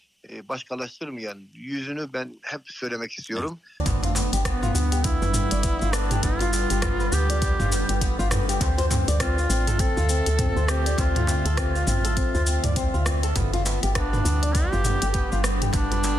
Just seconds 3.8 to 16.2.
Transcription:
Already playing: D4
3.85 G1 G3 B3 A4 B4, kick, closed hi-hat, mid tom, djembe slap, shaker
4.03 F4, closed hi-hat, djembe tone, djembe bass, shaker
4.15 B3, djembe slap, shaker
4.33 G1 G4, closed hi-hat, shaker
4.45 B3, kick, cross-stick, closed hi-hat, shaker
4.62 F4, mid tom, shaker
4.74 D2 B3, shaker
4.92 G4, closed hi-hat, shaker
5.04 B3 E4, kick, closed hi-hat, shaker
5.22 G1 B4, djembe tone, djembe bass, shaker
5.34 B3, mid tom, shaker
5.51 G1 D5, closed hi-hat, shaker
5.63 B3, kick, closed hi-hat, shaker
5.81 G1 F4, shaker
5.93 B3 D4, cross-stick, shaker
6.11 G4, closed hi-hat, mid tom, shaker
6.23 G1 B3 F4, kick, closed hi-hat, djembe slap, shaker
6.41 F4, closed hi-hat, djembe tone, shaker
6.53 B3, djembe slap, shaker
6.70 G1 G4, closed hi-hat, shaker
6.82 B3, kick, cross-stick, closed hi-hat, mid tom, shaker
7.00 B4, shaker
7.12 D2 B3 G4, shaker
7.30 D5, closed hi-hat, djembe tone, shaker
7.42 B3, kick, closed hi-hat, shaker
7.59 G1 F4, mid tom, djembe bass, shaker
7.72 B3, shaker
7.89 G1 G4, closed hi-hat, djembe tone, shaker
8.01 B3, kick, closed hi-hat, shaker
8.19 G1 F4, djembe slap, shaker
8.31 B3, cross-stick, mid tom, djembe tone, djembe bass, shaker
8.49 G4, closed hi-hat, shaker
8.61 D2 D3 A3 C4 F4 E5, kick, closed hi-hat, djembe slap, shaker
8.78 C5, closed hi-hat, djembe tone, djembe bass, shaker
8.90 C4, mid tom, djembe slap, shaker
9.08 D2 D5, closed hi-hat, shaker
9.20 C4 F4, kick, cross-stick, closed hi-hat, shaker
9.38 F4, shaker
9.49 A1 C4, shaker
9.67 A4, closed hi-hat, mid tom, shaker
9.79 C4 A4, kick, closed hi-hat, shaker
9.97 D2 F4, djembe tone, djembe bass, shaker
10.09 C4, shaker
10.26 D2 A4, closed hi-hat, shaker
10.39 C4, kick, closed hi-hat, mid tom, shaker
10.56 D2 C5, shaker
10.68 C4 G4, cross-stick, shaker
10.86 D5, closed hi-hat, shaker
10.98 D2 C4 F4, kick, closed hi-hat, djembe slap, shaker
11.15 F4, closed hi-hat, mid tom, djembe tone, shaker
11.27 C4, djembe slap, shaker
11.45 D2 A4, closed hi-hat, shaker
11.57 C4, kick, cross-stick, closed hi-hat, shaker
11.75 F4, shaker
11.87 A1 C4 F4, mid tom, shaker
12.05 A4, closed hi-hat, djembe tone, shaker
12.17 C4, kick, closed hi-hat, shaker
12.34 D2 C5, djembe bass, shaker
12.47 C4, shaker
12.64 D2 D5, closed hi-hat, mid tom, djembe tone, shaker
12.76 C4, kick, closed hi-hat, shaker
12.94 D2 F4, shaker
13.06 C4, cross-stick, djembe tone, shaker
13.23 A4, closed hi-hat, shaker
13.36 G1 G3 B3 D4 A4 B4, kick, closed hi-hat, mid tom, djembe slap, shaker
13.53 F4, closed hi-hat, djembe tone, djembe bass, shaker
13.65 B3, djembe slap, shaker
13.83 G1 G4, closed hi-hat, shaker
13.95 B3 D4, kick, cross-stick, closed hi-hat, shaker
14.13 B4, mid tom, shaker
14.25 D2 B3, shaker
14.43 D5, closed hi-hat, shaker
14.54 B3 G4, kick, closed hi-hat, shaker
14.72 G1 F4, djembe tone, djembe bass, shaker
14.84 B3, mid tom, shaker
15.02 G1 G4, closed hi-hat, shaker
15.14 B3, kick, closed hi-hat, shaker
15.32 G1 F4, shaker
15.44 B3, cross-stick, shaker
15.62 G4, closed hi-hat, mid tom, shaker
15.73 G1 B3 D4, kick, closed hi-hat, djembe slap, shaker
15.91 B4, closed hi-hat, djembe tone, djembe bass, shaker
16.03 B3, djembe slap, shaker

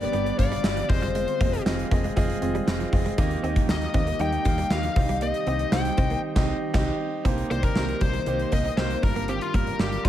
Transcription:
Already playing: G2 D3 G3 B3 D4 G4 B4 D5
0.01 A#3, closed hi-hat
0.12 G1 G3 B3 D4 G4 D5, closed hi-hat
0.26 muted clean electric guitar stroke, closed hi-hat
0.37 G1 B3 D4 G4 D5 F5, kick, closed hi-hat
0.52 G3, closed hi-hat
0.63 G1 B3 D4 G4 D5, snare, tambourine
0.77 F3, closed hi-hat
0.89 F1 D#3 G#3 C4 F4 G#4 C5 D#5, muted clean electric guitar stroke, kick, open hi-hat
1.02 G3, closed hi-hat
1.15 G#3, closed hi-hat
1.28 closed hi-hat
1.40 F1 A#3 C4 F4 G#4 D#5, kick, closed hi-hat
1.53 muted clean electric guitar stroke, closed hi-hat
1.65 F1 C4 F4 G#4 D#5, muted clean electric guitar stroke, snare, tambourine
1.79 closed hi-hat
1.91 F1 A#3 C4 F4 G#4 D#5, kick, closed hi-hat
2.04 G#3, closed hi-hat
2.16 F1 G3 C4 F4 G#4 D#5, kick, closed hi-hat
2.30 closed hi-hat
2.41 F1 C4 F4 G#4 D#5, muted clean electric guitar stroke, closed hi-hat
2.55 G3, closed hi-hat
2.67 F1 C4 F4 G#4 D#5, snare, tambourine
2.80 F3, closed hi-hat
2.92 F1 C4 F4 G#4 D#5, muted clean electric guitar stroke, kick, open hi-hat
3.06 G#3, closed hi-hat
3.18 D#2 D#3 G3 A#3 D#4 G4 D#5, kick, closed hi-hat
3.31 closed hi-hat
3.43 D#2 A#3 C4 D#4 G4 D#5, closed hi-hat
3.56 muted clean electric guitar stroke, kick, closed hi-hat
3.69 D#2 A#3 D#4 G4 D#5, muted clean electric guitar stroke, snare, tambourine
3.82 closed hi-hat
3.94 D#2 A#3 C4 D#4 G4 D#5, kick, closed hi-hat
4.07 A#3, closed hi-hat
4.19 D#2 G3 A#3 D#4 G4 D#5 G5, closed hi-hat
4.33 muted clean electric guitar stroke, closed hi-hat
4.45 D#2 A#3 D#4 G4 F5, kick, closed hi-hat
4.58 G3, closed hi-hat
4.70 D#2 A#3 D#4 G4 D#5 F5, snare, tambourine
4.83 F3, closed hi-hat
4.96 C2 C3 D#3 C4 D#4 G4 D#5, muted clean electric guitar stroke, kick, open hi-hat
5.09 G3, closed hi-hat
5.21 A#3 D#5, closed hi-hat
5.34 closed hi-hat
5.47 C2 C4 D#4 G4 D#5, closed hi-hat
5.59 muted clean electric guitar stroke, closed hi-hat
5.72 C2 C4 D#4 G4 C5 G5, muted clean electric guitar stroke, snare, tambourine
5.85 closed hi-hat
5.97 C2 C4 D#4 G4 D#5, kick, closed hi-hat
6.10 A#3, closed hi-hat
6.35 C2 C4 D#4 G4 D#5, kick, snare, crash
6.73 C2 C4 D#4 G4 D#5, kick, snare, crash
7.25 C2 C3 D#3 A#3 C4 D#4 G4 C5, kick, closed hi-hat
7.38 closed hi-hat
7.50 C2 A#3 D#4 G4 C5 D5, closed hi-hat
7.63 A#4, muted clean electric guitar stroke, kick, closed hi-hat
7.76 C2 A#3 D#4 G4 C5, muted clean electric guitar stroke, snare
7.89 closed hi-hat
8.01 C2 G3 A#3 D#4 G4 C5, kick, closed hi-hat
8.13 G3, closed hi-hat
8.26 C2 A#3 D#4 G4 C5, muted clean electric guitar stroke, closed hi-hat
8.39 closed hi-hat
8.52 C2 A#3 D#4 G4 C5 D#5, kick, closed hi-hat
8.65 D#4, closed hi-hat
8.77 C2 A#3 C4 D#4 G4 A#4 C5, snare
8.90 closed hi-hat
9.03 G1 G2 D3 G3 D4 F4 A#4, muted clean electric guitar stroke, kick, open hi-hat
9.16 A#3, closed hi-hat
9.28 C4 G4, closed hi-hat
9.41 F4, closed hi-hat
9.54 G1 G3 A#3 D4 F4 A#4, kick, closed hi-hat
9.67 muted clean electric guitar stroke, closed hi-hat
9.79 G1 G3 D4 F4 G4 A#4, muted clean electric guitar stroke, snare
9.92 closed hi-hat
10.05 G1 G3 D4 F4, kick, closed hi-hat

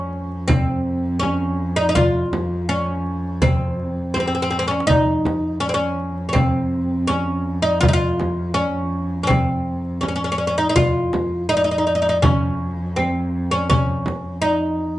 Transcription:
Already playing: F2 C#4
0.13 darbuka ka
0.32 darbuka ka
0.48 C4, frame drum, darbuka dum
1.06 darbuka ka
1.20 C#4, darbuka tek, frame drum
1.76 D#4
1.89 D#4
1.95 F4, frame drum, darbuka dum
2.33 darbuka tek, frame drum
2.69 C#4
3.06 darbuka ka
3.42 C4, frame drum, darbuka dum
3.80 darbuka ka
3.98 darbuka ka
4.14 C4, darbuka tek, frame drum
4.20 C4
4.26 C4, darbuka ka
4.35 C4, darbuka tek
4.42 C4, darbuka ka
4.51 C4, darbuka tek
4.59 C4, darbuka ka
4.68 C#4, darbuka tek
4.80 darbuka ka
4.87 F2 D#4, darbuka dum, frame drum
5.25 darbuka tek, frame drum
5.60 C#4
5.69 C4
5.74 C#4
6.00 darbuka ka
6.18 darbuka ka
6.29 C#4
6.33 C4, frame drum, darbuka dum
6.91 darbuka ka
7.07 C#4, darbuka tek, frame drum
7.62 D#4
7.81 F4, darbuka dum, frame drum
7.88 D#4
7.93 F4
8.20 darbuka tek, frame drum
8.54 C#4
8.93 darbuka ka
9.11 darbuka ka
9.23 C4 C#4
9.29 darbuka dum, frame drum
9.85 darbuka ka
10.01 C#4, darbuka tek, frame drum
10.08 C#4
10.16 C#4
10.24 C#4
10.32 C#4
10.38 C#4
10.47 C#4
10.58 D#4
10.69 D#4
10.76 F2 F4, darbuka dum, frame drum
11.13 darbuka tek, frame drum
11.49 D#4
11.57 D#4
11.64 D#4
11.71 D#4
11.78 D#4
11.87 D#4
11.95 D#4
12.02 D#4
12.09 D#4
12.22 C#4, darbuka dum, frame drum
12.96 C4, darbuka tek, frame drum
13.51 C#4
13.70 C#4, frame drum, darbuka dum
13.90 darbuka ka
14.06 darbuka tek, frame drum
14.42 D#4
14.63 darbuka ka

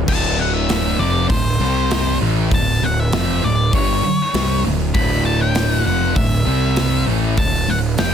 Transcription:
0.08 D1 D2 A2 D3 A5, kick, splash, crash
0.39 F#5
0.53 E5
0.69 snare, open hi-hat
0.99 F1 F2 C3 F3 D5
1.29 D1 D2 A2 C5, kick, open hi-hat
1.60 C2 C3 G3 C4
1.91 snare, open hi-hat
2.21 A1 A2 E3 A3
2.51 D1 D2 A2 A5, kick, open hi-hat
2.82 D1 D2 A2 F#5
3.00 E5
3.13 F1 F2 C3 F3, snare, open hi-hat
3.43 D1 D2 A2 D5
3.73 G1 G2 D3 G3 C#5, kick, open hi-hat
4.04 muted picked electric bass stroke, muted distorted electric guitar stroke
4.34 C2 C3 G3 C4, snare, open hi-hat
4.64 D1 D2 A2
4.94 D1 D2 A2 D3 B5, kick, open hi-hat
5.25 A5
5.41 G5
5.55 snare, open hi-hat
5.85 F1 F2 C3 F3 F#5
6.16 D1 D2 A2 E5, kick, open hi-hat
6.46 C2 C3 G3 C4
6.76 snare, open hi-hat
7.07 A1 A2 E3 A3
7.37 D1 D2 A2 A5, kick, open hi-hat
7.68 D1 D2 A2 F#5
7.97 F1 F2 C3 F3 G5, snare, open hi-hat

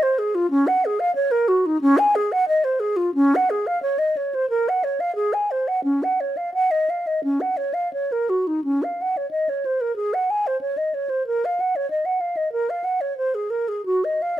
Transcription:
0.03 C5
0.19 G#4
0.35 F4
0.50 C#4
0.67 F#5
0.85 G#4
1.00 F5
1.15 C#5
1.31 A#4
1.48 F#4
1.66 D#4
1.81 C#4
1.98 G#5
2.15 G#4
2.32 F#5
2.48 D#5
2.64 C5
2.80 G#4
2.96 F4
3.14 C#4
3.35 F#5
3.50 G#4
3.67 F5
3.83 C#5
3.99 D#5
4.17 C#5
4.35 C5
4.50 A#4
4.69 F#5
4.84 C#5
5.00 F5
5.16 G#4
5.33 G#5
5.51 C5
5.68 F#5
5.84 C#4
6.03 F#5
6.20 C#5
6.37 F5
6.54 F#5
6.71 D#5
6.90 F5
7.07 D#5
7.24 C#4
7.41 F#5
7.57 C#5
7.74 F5
7.93 C#5
8.12 A#4
8.29 F#4
8.47 D#4
8.64 C#4
8.83 F5
9.02 F#5
9.17 C#5
9.31 D#5
9.49 C#5
9.66 C5
9.81 A#4
9.96 G#4
10.14 F#5
10.30 G#5
10.47 C5
10.61 C#5
10.77 D#5
10.94 C#5
11.10 C5
11.27 A#4
11.45 F5
11.60 F#5
11.76 C#5
11.90 D#5
12.05 F#5
12.21 F5
12.37 D#5
12.52 A#4
12.70 F5
12.84 F#5
13.01 C#5
13.18 C5
13.35 G#4
13.50 A#4
13.68 G#4
13.86 F#4
14.04 D#5
14.22 F5

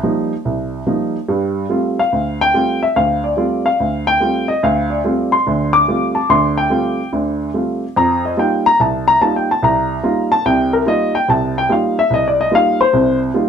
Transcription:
0.03 F3 G3 A#3 D#4
0.45 C2
0.87 F3 G3 A#3 D#4
1.28 G2 G3
1.70 G3 A3 C4 F4
1.99 F5
2.12 D2
2.41 G5
2.54 G3 A3 C4 F4
2.83 E5
2.96 D2 F5
3.24 D5
3.37 G3 A3 C4 F4
3.66 F5
3.80 D2
4.07 G5
4.20 G3 A3 C4 F4
4.48 D#5
4.63 D2 F5
4.90 D5
5.04 G3 A3 C4 F4
5.32 C6
5.47 D2 D3
5.73 D6
5.88 G3 A3 C4 F4
6.15 A5
6.29 D2 D3 C6
6.58 G5
6.70 G3 A3 C4 F4
7.13 D2 D3
7.54 G3 A3 C4 F4
7.96 F2 A#5
8.25 D#5
8.37 G3 A#3 D#4 F4 G5
8.66 A#5
8.80 C2 A5
9.08 A#5
9.21 G3 A#3 D#4 F4 A5
9.36 G5
9.51 A5
9.62 C2 A#5
10.03 G3 A#3 D#4 F4
10.32 A5
10.46 C2 C3 G5
10.73 A#4
10.86 G3 A#3 D#4 F4 D#5
11.15 G5
11.28 C2 C3 A5
11.58 G5
11.69 G3 A#3 D#4 F4 F5
11.99 E5
12.10 C2 D#5
12.28 D5
12.41 D#5
12.51 G3 A#3 D#4 F4 F5
12.81 C5
12.93 C2 C3
13.34 G3 A#3 D#4 F4

